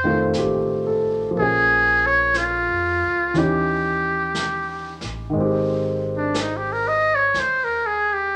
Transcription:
Already playing: F1 C5
0.04 D#3 A3 C4 F4
0.33 A1 G4, brush sweep, snare, hi-hat pedal
0.87 A4
1.31 F3, brush sweep
1.35 A#1 A#3 C#4 G#4
1.42 G#4
2.06 C#5
2.34 F4, brush sweep, snare, hi-hat pedal
2.69 F2
3.03 C#2
3.34 D#2 E3 C#4 D#4, brush sweep, snare
3.38 G4
4.35 brush sweep, snare, hi-hat pedal
5.01 A1, snare
5.30 D#3 G#3
5.34 G#1 C4, brush sweep
5.41 G4
6.17 D4
6.34 brush sweep, snare, hi-hat pedal
6.41 D#4
6.57 G4
6.73 A#4
6.88 D#5
7.15 C#5
7.34 D#2, brush sweep, snare
7.39 C5
7.65 A#4
7.87 G#4
8.14 G4

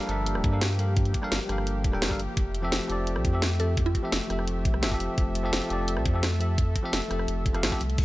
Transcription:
Already playing: F3 A#3 G4
0.00 closed hi-hat
0.06 G1 G3 D4 A4 A#4, open hi-hat
0.11 E5
0.26 closed hi-hat
0.35 D1, cross-stick
0.44 G2, kick, closed hi-hat
0.51 G3 D4 A4 A#4 F5
0.61 snare, closed hi-hat
0.78 G3 D4 A4 A#4 F5, open hi-hat
0.97 kick, closed hi-hat
1.05 closed hi-hat
1.14 kick, closed hi-hat
1.22 G3 D4 A4 A#4 F5, cross-stick
1.32 G1, snare, closed hi-hat
1.41 closed hi-hat
1.47 G1 G3 D4 A4 A#4, cross-stick, open hi-hat
1.52 F5
1.58 cross-stick
1.67 closed hi-hat
1.84 D1, kick, closed hi-hat
1.92 G3 D4 A4 A#4 G5, cross-stick
2.02 G1, snare, closed hi-hat
2.09 G3 D4 A4 A#4 F5, kick
2.19 G1, open hi-hat
2.37 F1 A3 E5, kick, closed hi-hat
2.54 closed hi-hat
2.62 F3 C4 G4 A4 E5
2.72 F1, snare, closed hi-hat
2.81 closed hi-hat
2.87 F1 F3 C4 G4 A4, open hi-hat
2.92 D5
3.07 closed hi-hat
3.16 C2, cross-stick
3.25 F2, kick, closed hi-hat
3.32 F3 C4 G4 A4 E5
3.42 snare, closed hi-hat
3.59 F3 C4 G4 A4 E5, open hi-hat
3.77 kick, closed hi-hat
3.86 F4
3.95 kick, closed hi-hat
4.02 F3 C4 G4 A4 E5
4.12 F1, snare, closed hi-hat
4.21 closed hi-hat
4.27 F1 F3 C4 G4 A4, cross-stick, open hi-hat
4.33 E5
4.39 cross-stick
4.48 closed hi-hat
4.65 C2, kick, closed hi-hat
4.74 cross-stick
4.81 F1 F3 C4 G4 A4 E5, snare, closed hi-hat
4.89 F3 C4 G4 A4, kick
4.94 E5
5.00 F1, open hi-hat
5.18 F1 A4, kick, closed hi-hat
5.35 closed hi-hat
5.43 F3 C4 G4 A4 E5
5.53 F1, snare, closed hi-hat
5.62 closed hi-hat
5.68 F1 F3 C4 G4 A4, open hi-hat
5.73 D5
5.88 closed hi-hat
5.97 C2, cross-stick
6.06 F2, kick, closed hi-hat
6.13 F3 C4 G4 A4 E5
6.23 snare, closed hi-hat
6.39 F3 C4 G4 A4 E5, open hi-hat
6.58 kick, closed hi-hat
6.76 kick, closed hi-hat
6.83 F3 C4 G4 A4 E5
6.93 F1, snare, closed hi-hat
7.02 closed hi-hat
7.08 F1 F3 C4 G4 A4, cross-stick, open hi-hat
7.13 E5
7.19 cross-stick
7.28 F1, closed hi-hat
7.46 kick, closed hi-hat
7.53 F3 C4 G4 A4 F5, cross-stick, closed hi-hat
7.63 A1, snare, closed hi-hat
7.71 F3 C4 G4 A4 E5, kick, snare
7.81 C2, open hi-hat
7.90 closed hi-hat
7.98 G1 F3 A#3 G4, kick, closed hi-hat, crash

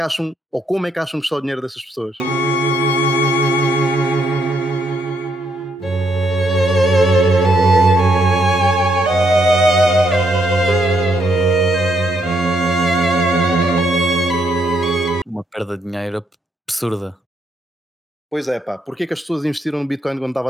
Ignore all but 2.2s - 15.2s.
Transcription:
2.24 C#3 F4 G#4 C#6
5.81 F#2 A4 C#5
6.92 A4
7.45 B4 A5
7.98 C#5 G#5
9.06 F#2 C5 D#5 F#5
10.12 C5 F5
10.68 G#4
11.20 A#4 D#5
11.75 C5
12.25 F2 C#5 F5
13.44 F#5
13.54 F5
13.62 D5
13.68 F5
13.78 C#6
14.30 G#4 B5
14.83 C#6
15.07 B5

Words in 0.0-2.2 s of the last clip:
acham, ou como é que acham que está o dinheiro dessas pessoas?